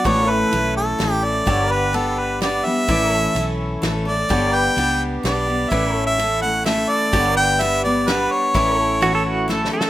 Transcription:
0.04 fingered electric bass A1, steel-string acoustic guitar A2 E3 A3 C#4 A4, pedal steel guitar F#4 B4 D5, harmonica C#5, kick, ride
0.28 pedal steel guitar E4 A4 C#5, harmonica B4
0.52 fingered electric bass B1, steel-string acoustic guitar E3 A3 C#4 A4, ride
0.77 harmonica A4
0.99 fingered electric bass A1, steel-string acoustic guitar E3 A3 C#4 A4, snare, ride
1.13 harmonica G4
1.24 harmonica D5
1.46 fingered electric bass G1, steel-string acoustic guitar G2 D3 G3 B3 D4 G4, pedal steel guitar G4 A4, kick, ride
1.50 pedal steel guitar C#5
1.70 harmonica B4, pedal steel guitar B4 D5
1.93 steel-string acoustic guitar G3 B3 D4 G4, harmonica A4, ride
2.19 harmonica B4
2.40 steel-string acoustic guitar G3 B3 D4 G4, harmonica D5, snare, ride
2.64 steel-string acoustic guitar G3 B3 D4 G4, harmonica E5
2.88 fingered electric bass A1, steel-string acoustic guitar A2 E3 A3 C#4 A4, pedal steel guitar E4 B4 D5, kick, ride
3.11 pedal steel guitar A4 C#5
3.35 fingered electric bass B1, steel-string acoustic guitar E3 A3 C#4 A4, ride
3.82 fingered electric bass A1, steel-string acoustic guitar E3 A3 C#4 A4, snare, ride
4.05 steel-string acoustic guitar A3 C#4 A4, harmonica D5
4.29 fingered electric bass G1, steel-string acoustic guitar G2 D3 G3 B3 D4 G4, pedal steel guitar G4 A4 C#5, kick, ride
4.53 pedal steel guitar B4 D5, harmonica G5
4.76 fingered electric bass C#2, steel-string acoustic guitar G3 B3 D4 G4, ride
5.23 fingered electric bass B1, steel-string acoustic guitar G3 B3 D4 G4, harmonica D5, snare, ride
5.47 steel-string acoustic guitar G3 B3 D4 G4
5.70 fingered electric bass A1, steel-string acoustic guitar A2 E3 A3 C#4 A4, pedal steel guitar E4 B4 D5, harmonica E5, kick, ride
5.94 pedal steel guitar A4 C#5
6.06 harmonica E5
6.18 steel-string acoustic guitar E3 A3 C#4 A4, ride
6.41 steel-string acoustic guitar A3 C#4 A4, harmonica F#5
6.64 steel-string acoustic guitar E3 A3 C#4 A4, harmonica E5, snare, ride
6.89 harmonica D5
7.12 fingered electric bass G1, steel-string acoustic guitar G2 D3 G3 B3 D4 G4, pedal steel guitar G4 A4 C#5, kick, ride
7.36 pedal steel guitar B4 D5, harmonica G5
7.59 steel-string acoustic guitar G3 B3 D4 G4, harmonica E5, ride
7.83 steel-string acoustic guitar G3 B3 D4 G4, harmonica D5
8.07 steel-string acoustic guitar G3 B3 D4 G4, harmonica B4, snare, ride
8.32 harmonica C#5
8.54 fingered electric bass A1, steel-string acoustic guitar A2 E3 A3 C#4 A4, pedal steel guitar E4 B4 D5, kick, ride
8.77 pedal steel guitar A4 C#5
9.01 steel-string acoustic guitar E3 A3 C#4 A4, pedal steel guitar F#4, ride
9.15 pedal steel guitar A4
9.27 pedal steel guitar F#4
9.48 steel-string acoustic guitar E3 A3 C#4 A4, pedal steel guitar A4, snare
9.65 snare
9.71 steel-string acoustic guitar A3 C#4 A4, pedal steel guitar A4
9.81 snare

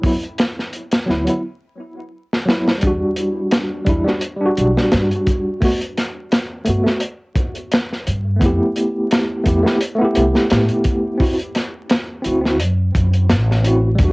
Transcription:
0.01 tine electric piano F#3 B3, kick, open hi-hat
0.06 tine electric piano E4
0.23 closed hi-hat
0.38 snare, closed hi-hat
0.59 snare
0.73 closed hi-hat
0.91 snare, closed hi-hat
1.06 upright bass D2, tine electric piano F#3 B3, snare
1.10 tine electric piano E4
1.25 tine electric piano F#3 B3, closed hi-hat
1.29 tine electric piano E4
2.33 snare
2.46 tine electric piano F#3 B3, snare
2.50 tine electric piano E4
2.68 snare
2.78 tine electric piano G3, closed hi-hat
2.83 upright bass E2, tine electric piano D4, kick
2.87 tine electric piano F#4
3.16 closed hi-hat
3.51 snare, closed hi-hat
3.85 upright bass E2, tine electric piano G3 D4, kick, closed hi-hat
3.89 tine electric piano E4
4.04 tine electric piano G3 D4, snare
4.09 tine electric piano F#4
4.21 closed hi-hat
4.37 tine electric piano G3
4.41 tine electric piano D4
4.46 tine electric piano F#4
4.57 upright bass B1, closed hi-hat
4.77 snare
4.92 upright bass G2, snare, closed hi-hat
5.11 closed hi-hat
5.27 kick, closed hi-hat
5.61 tine electric piano A3 B3, kick, open hi-hat
5.65 tine electric piano F#4
5.81 closed hi-hat
5.97 snare, closed hi-hat
6.32 snare, closed hi-hat
6.65 upright bass G2, tine electric piano A3 B3, closed hi-hat
6.70 tine electric piano F#4
6.84 tine electric piano A3 B3, snare
6.89 tine electric piano F#4
7.00 closed hi-hat
7.35 kick, closed hi-hat
7.55 closed hi-hat
7.71 snare, closed hi-hat
7.92 snare
8.06 upright bass G2, closed hi-hat
8.36 tine electric piano A3 B3
8.41 upright bass F2, tine electric piano E4, kick, closed hi-hat
8.46 tine electric piano G4
8.76 closed hi-hat
9.11 snare, closed hi-hat
9.44 upright bass F2, tine electric piano A3 B3 E4, kick, closed hi-hat
9.48 tine electric piano G4
9.63 tine electric piano A3 B3 E4, snare
9.67 tine electric piano G4
9.81 closed hi-hat
9.95 tine electric piano A3 B3
10.02 tine electric piano E4 G4
10.15 upright bass C2, closed hi-hat
10.35 snare
10.50 upright bass A2, snare, closed hi-hat
10.69 closed hi-hat
10.84 kick, closed hi-hat
11.18 tine electric piano C4 E4, kick, open hi-hat
11.23 tine electric piano F#4
11.39 closed hi-hat
11.55 snare, closed hi-hat
11.90 snare, closed hi-hat
12.22 upright bass D2, tine electric piano C4 E4, closed hi-hat
12.27 tine electric piano F#4
12.41 tine electric piano C4 E4
12.45 tine electric piano F#4, snare
12.60 upright bass F#2, closed hi-hat
12.95 upright bass F#2, kick, closed hi-hat
13.13 closed hi-hat
13.29 upright bass A1, snare, closed hi-hat
13.51 snare
13.62 tine electric piano C4 E4, closed hi-hat
13.67 tine electric piano F#4
13.95 tine electric piano G3, kick, closed hi-hat
14.00 upright bass E2, tine electric piano D4
14.04 tine electric piano F#4

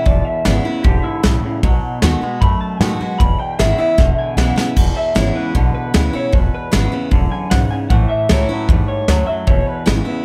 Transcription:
0.06 upright bass E1, steel-string acoustic guitar E2, clean electric guitar E2 B2 D5, kick, open hi-hat
0.25 clean electric guitar E5, muted upright bass stroke
0.44 upright bass G#1, clean electric guitar E2 C#3 D5, steel-string acoustic guitar E3 G#3 B3 E4, snare, open hi-hat
0.64 clean electric guitar E2 C#3 B4, steel-string acoustic guitar B3 E4
0.83 upright bass E1, clean electric guitar E2 D3 G4, steel-string acoustic guitar G#2, kick, open hi-hat
1.03 clean electric guitar E4, muted upright bass stroke
1.23 upright bass B1, clean electric guitar E2 C#3, steel-string acoustic guitar A2, snare, open hi-hat
1.44 clean electric guitar E2 C#3, muted upright bass stroke
1.63 upright bass B1, steel-string acoustic guitar B2, clean electric guitar B2 F#3, kick, open hi-hat
1.83 muted upright bass stroke
2.02 upright bass D#2, clean electric guitar B2 G#3, steel-string acoustic guitar D#3 A3 B3 F#4, snare
2.21 clean electric guitar B2 G#3, steel-string acoustic guitar B3 F#4, muted upright bass stroke
2.41 upright bass F#2, steel-string acoustic guitar F#2, clean electric guitar B2 A3 B5, kick, open hi-hat
2.61 clean electric guitar A5, muted upright bass stroke
2.80 upright bass A2, clean electric guitar B2 G#3 G5, steel-string acoustic guitar D#3 A3 B3 F#4, snare, open hi-hat
3.00 clean electric guitar B2 G#3, steel-string acoustic guitar B3 F#4, muted upright bass stroke
3.19 upright bass E1, clean electric guitar E2 B2 B5, steel-string acoustic guitar E2, kick, open hi-hat
3.40 clean electric guitar G5, muted upright bass stroke
3.59 upright bass G#1, clean electric guitar E2 C#3 E5, steel-string acoustic guitar E3 G#3 B3 E4, snare, open hi-hat
3.78 clean electric guitar E2 C#3 E5, steel-string acoustic guitar B3 E4, muted upright bass stroke
3.98 upright bass E1, clean electric guitar E2 D3, steel-string acoustic guitar B2, kick, snare
4.18 clean electric guitar G#5
4.36 upright bass B1, clean electric guitar E2 C#3 F#5, steel-string acoustic guitar E3 G#3 B3 E4, snare
4.56 clean electric guitar E2 C#3 G#5, steel-string acoustic guitar B3 E4, muted upright bass stroke, snare
4.76 upright bass E1, steel-string acoustic guitar E2, clean electric guitar E2 B2, kick, crash
4.97 clean electric guitar E5
5.15 upright bass G#1, clean electric guitar E2 C#3 C#5, steel-string acoustic guitar E3 G#3 B3 E4, snare
5.35 clean electric guitar E2 C#3 B4
5.55 upright bass B1, clean electric guitar E2 D3, steel-string acoustic guitar B2, kick, open hi-hat
5.75 clean electric guitar B4, muted upright bass stroke
5.94 upright bass D2, clean electric guitar E2 C#3, steel-string acoustic guitar E3 G#3 B3 E4, snare
6.13 clean electric guitar E2 C#3 C#5, steel-string acoustic guitar B3 E4
6.32 upright bass E1, steel-string acoustic guitar E2, clean electric guitar E2 B2 B4, kick, open hi-hat
6.54 clean electric guitar B4, muted upright bass stroke
6.72 upright bass G#1, clean electric guitar E2 C#3, steel-string acoustic guitar E3 G#3 B3 E4, snare, open hi-hat
6.92 clean electric guitar E2 C#3, steel-string acoustic guitar B3 E4, muted upright bass stroke
7.11 upright bass E1, clean electric guitar E2 D3, steel-string acoustic guitar F#2, kick, open hi-hat
7.32 clean electric guitar G#5, muted upright bass stroke
7.50 upright bass B1, clean electric guitar E2 C#3 F#5, steel-string acoustic guitar G#2, snare, open hi-hat
7.71 clean electric guitar E2 C#3 G#5, muted upright bass stroke
7.90 upright bass A1, steel-string acoustic guitar A2, clean electric guitar A2 E3 F#5, kick, open hi-hat
8.09 clean electric guitar E5, muted upright bass stroke
8.29 upright bass C#2, clean electric guitar A2 F#3 C#5, steel-string acoustic guitar E3 A3 C#4 E4, snare
8.49 clean electric guitar A2 F#3 B4, steel-string acoustic guitar C#4 E4, muted upright bass stroke
8.69 upright bass E2, steel-string acoustic guitar G#2, clean electric guitar A2 G3, kick, open hi-hat
8.88 clean electric guitar C#5, muted upright bass stroke
9.08 upright bass D2, steel-string acoustic guitar F#2, clean electric guitar A2 F#3, snare, open hi-hat
9.27 clean electric guitar A2 F#3 E5
9.47 upright bass E1, steel-string acoustic guitar E2, clean electric guitar E2 B2 C#5, kick, open hi-hat
9.67 clean electric guitar B4, muted upright bass stroke
9.86 upright bass G#1, clean electric guitar E2 C#3, steel-string acoustic guitar E3 G#3 B3 E4, snare, open hi-hat
10.05 clean electric guitar E2 C#3, steel-string acoustic guitar B3 E4

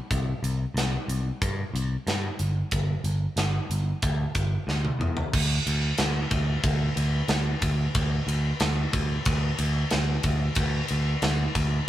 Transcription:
0.11 picked electric bass C2, kick, closed hi-hat
0.43 picked electric bass C2, closed hi-hat
0.74 picked electric bass C2, snare, closed hi-hat
1.08 picked electric bass C2, closed hi-hat
1.42 picked electric bass G2, kick, closed hi-hat
1.74 picked electric bass C2, closed hi-hat
2.07 picked electric bass G2, snare, closed hi-hat
2.39 picked electric bass G1, closed hi-hat
2.71 picked electric bass G1, kick, closed hi-hat
3.04 picked electric bass G1, closed hi-hat
3.36 picked electric bass G1, snare, closed hi-hat
3.70 picked electric bass G1, closed hi-hat
4.02 picked electric bass D2, kick, closed hi-hat
4.35 picked electric bass G1, kick, closed hi-hat
4.67 picked electric bass D2, snare
4.85 high tom
4.99 picked electric bass E2, mid tom
5.17 floor tom
5.33 picked electric bass D2, kick, crash
5.67 picked electric bass D2, ride
5.98 picked electric bass D2, snare, ride
6.31 picked electric bass D2, kick, ride
6.63 picked electric bass D2, kick, ride
6.96 picked electric bass D2, ride
7.28 picked electric bass D2, snare, ride
7.62 picked electric bass D2, kick, ride
7.95 picked electric bass D2, kick, ride
8.27 picked electric bass D2, ride
8.60 picked electric bass D2, snare, ride
8.93 picked electric bass D2, kick, ride
9.25 picked electric bass D2, kick, ride
9.58 picked electric bass D2, ride
9.90 picked electric bass D2, snare, ride
10.23 picked electric bass D2, kick, ride
10.55 picked electric bass D2, kick, ride
10.88 picked electric bass D2, ride
11.22 picked electric bass D2, snare, ride
11.55 picked electric bass D2, kick, ride

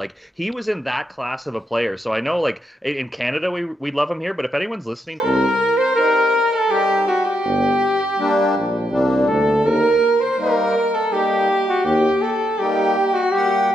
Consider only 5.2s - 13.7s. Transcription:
5.21 tuba C2, cornet A#4, violin A#4
5.78 cornet C5, violin C5
5.95 accordion G3 C4 D#4, cornet A#4, violin A#4
6.53 cornet A4, violin A4
6.70 accordion G3 C4 D#4, violin G4, cornet G4
7.07 cornet F#4, violin F#4
7.25 violin G4, cornet G4
7.44 tuba G1
8.17 accordion G3 A#3 D4
8.54 tuba A#1
8.91 tuba C2, accordion G3 A#3 D4
9.28 tuba D2, cornet A4, violin A4
9.64 tuba D#2, cornet A#4, violin A#4
10.20 cornet C5, violin C5
10.33 violin C5
10.38 accordion G3 A#3 D#4, cornet A#4, violin A#4
10.94 cornet A4, violin A4
11.11 accordion G3 A#3 D#4, cornet G4, violin G4
11.69 cornet F#4
11.85 tuba D#2, cornet G4, violin G4
12.22 cornet A4, violin A4
12.58 accordion G3 A#3 D#4, cornet G4, violin G4
13.14 cornet F#4, violin F#4
13.31 accordion G3 A#3 F#5, cornet G4, violin G4

